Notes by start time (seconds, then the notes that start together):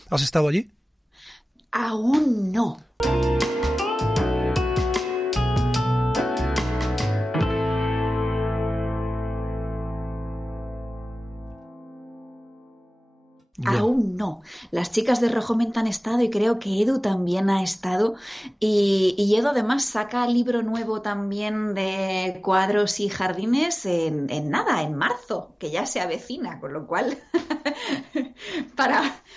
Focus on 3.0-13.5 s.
Already playing: A#3 C4 D4 F4 G4 A#4
3.03 C2 A#3 C4 D4 E4 A5, closed hi-hat
3.12 F4
3.23 closed hi-hat
3.40 muted upright bass stroke, cross-stick, closed hi-hat
3.62 D2, cross-stick
3.78 A4, closed hi-hat
3.99 A1, closed hi-hat
4.16 B1 A3 B3 C#4 E4, kick, closed hi-hat
4.21 F#4
4.56 F#4, kick, closed hi-hat
4.76 kick, cross-stick, closed hi-hat
4.94 cross-stick, closed hi-hat
5.33 B1 G#4, closed hi-hat
5.56 B2, kick, closed hi-hat
5.74 B1 A4, closed hi-hat
6.15 A3 B3 C#4 E4 F#4, muted upright bass stroke, closed hi-hat
6.37 C#2, closed hi-hat
6.56 B1, cross-stick, closed hi-hat
6.81 cross-stick
6.98 G#1, cross-stick, closed hi-hat
7.34 E3
7.38 A1 A3 C4, kick
7.42 E4 A4
7.50 A4